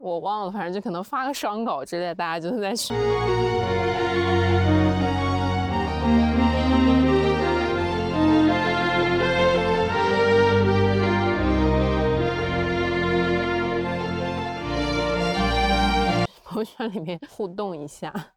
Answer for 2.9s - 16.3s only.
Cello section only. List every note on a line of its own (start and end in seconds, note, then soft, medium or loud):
2.90 3.58 A#2 soft
3.63 5.65 F#2 medium
5.70 7.73 D#2 medium
7.77 9.87 F2 medium
9.92 11.41 G2 medium
11.41 12.18 C3 medium
12.19 14.36 F2 medium
14.60 15.13 D3 medium
15.17 15.36 F3 medium
15.35 16.08 G3 medium
16.07 16.26 F3 medium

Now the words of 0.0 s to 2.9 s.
我忘了，反正就可能发个商稿之类，大家就是在